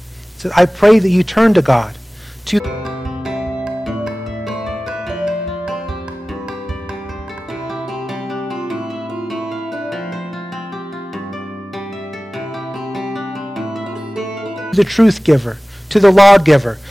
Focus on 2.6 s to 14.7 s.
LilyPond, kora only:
<<
  \new Staff \with { instrumentName = "Kora" } { \time 12/8 \key c \major \tempo 4. = 99 <c' a'>8 g'8 c'4. r4 a'8 e''4 d''8 b'8~ | b'8 c''8 f'4 g'4. g'8 d''4 c''8 a'8~ | a'8 g'8 c'4 d'8 c'4 e''4. f''8 b'8~ | b'8 c''8 f'4 g'8 f'4 d''4. e''8 a'8~ |
a'8 g'8 c'4 d'8 c'4 e''4. f''8 b'8 | }
  \new Staff \with { instrumentName = "Kora" } { \clef bass \time 12/8 \key c \major c4 r8 g4 r8 a,4 r8 a4 r8 | f4 r8 c'4 r8 g,4 r8 g4 r8 | c4 r8 g4 r8 a,4 r8 a4 r8 | f4 r8 c'4 r8 g,4 r8 g4 r8 |
c4 r8 g4 r8 a,4 r8 a4 r8 | }
>>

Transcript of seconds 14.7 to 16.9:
the truth giver, to the law giver,